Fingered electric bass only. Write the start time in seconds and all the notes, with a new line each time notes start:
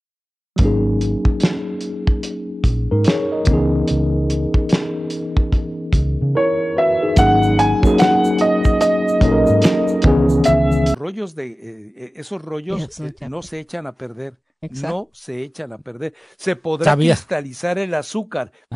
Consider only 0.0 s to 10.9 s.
0.60 G#1
1.26 muted fingered electric bass stroke
2.65 A#1
2.92 G#2
3.48 C#2
3.91 C#2
4.56 muted fingered electric bass stroke
5.94 C#2
6.22 C#3
7.18 G#1
7.84 muted fingered electric bass stroke
9.22 A#1
9.50 G#2
10.05 C#2
10.48 C#2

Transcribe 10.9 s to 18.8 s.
rollos de, eh, esos rollos eh, no se echan a perder. Exacto. No se echan a perder. Se podrá Sabía. cristalizar el azúcar, Ah.